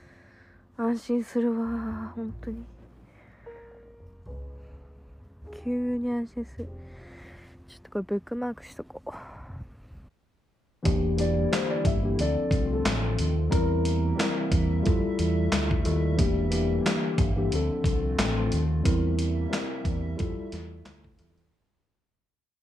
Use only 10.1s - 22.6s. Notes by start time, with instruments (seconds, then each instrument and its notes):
10.83 fingered electric bass E1, analog synth pad D3 E3 G3 A#3 E4, tine electric piano E3 A#3 D4 G4, kick, closed hi-hat
11.17 tine electric piano E3 A#3 D4 G4, upright piano D5, closed hi-hat
11.52 upright piano C5, snare, clap, closed hi-hat
11.70 upright piano D5
11.85 fingered electric bass G1, upright piano E5, kick, closed hi-hat
12.02 tine electric piano E3 A#3 D4 G4
12.19 fingered electric bass D2, tine electric piano F3 C4 D4 A4, analog synth pad F3 A3 C4 F4, upright piano D5, closed hi-hat
12.37 muted fingered electric bass stroke
12.51 fingered electric bass C2, kick, closed hi-hat
12.73 upright piano A4
12.86 fingered electric bass A1, snare, clap, closed hi-hat
13.19 fingered electric bass D#2, closed hi-hat
13.50 fingered electric bass E2, analog synth pad C3 E3 G3 A#3 E5, tine electric piano G3 C4 E4 A#4, upright piano A#4, kick, closed hi-hat
13.85 closed hi-hat
14.16 tine electric piano G3 C4 E4 A#4, snare
14.20 clap, closed hi-hat
14.52 fingered electric bass E2, kick, closed hi-hat
14.82 analog synth pad C3 A3, tine electric piano G3 E4 F4 A4, closed hi-hat
14.87 fingered electric bass F2, kick
15.04 muted fingered electric bass stroke
15.19 fingered electric bass E2, closed hi-hat
15.52 fingered electric bass D2, snare, clap, closed hi-hat
15.71 kick
15.83 fingered electric bass D#2, tine electric piano G3 E4 F4 A4, closed hi-hat
16.16 fingered electric bass E1, tine electric piano E3 A#3 D4 G4, kick, closed hi-hat
16.20 analog synth pad D3 E3 A#3
16.50 tine electric piano E3 A#3 D4 G4, closed hi-hat
16.86 snare, clap, closed hi-hat
17.18 fingered electric bass G1, kick, closed hi-hat
17.36 tine electric piano E3 A#3 D4 G4
17.52 fingered electric bass D2, tine electric piano F3 C4 D4 A4, analog synth pad F3 A3 C4 F4, closed hi-hat
17.71 muted fingered electric bass stroke
17.84 fingered electric bass C2, kick, closed hi-hat
18.19 fingered electric bass A1, snare, clap, closed hi-hat
18.52 fingered electric bass D#2, closed hi-hat
18.83 fingered electric bass E2, analog synth pad C3 E3 G3 A#3 E5, tine electric piano G3 C4 E4 A#4, kick, closed hi-hat
19.19 closed hi-hat
19.49 tine electric piano G3 C4 E4 A#4
19.53 snare, clap, closed hi-hat
19.85 fingered electric bass E2, kick, closed hi-hat
20.16 tine electric piano G3 E4 F4 A4, analog synth pad A3, closed hi-hat
20.20 fingered electric bass F2, kick
20.38 muted fingered electric bass stroke
20.52 fingered electric bass E2, snare, closed hi-hat
20.86 fingered electric bass D2, snare, clap, closed hi-hat
21.04 kick
21.17 fingered electric bass E2, tine electric piano G3 E4 F4 A4, closed hi-hat
21.38 closed hi-hat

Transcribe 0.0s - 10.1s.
あ安心するわ本当に。急に安心する。ちょっとこれブックマークしとこう。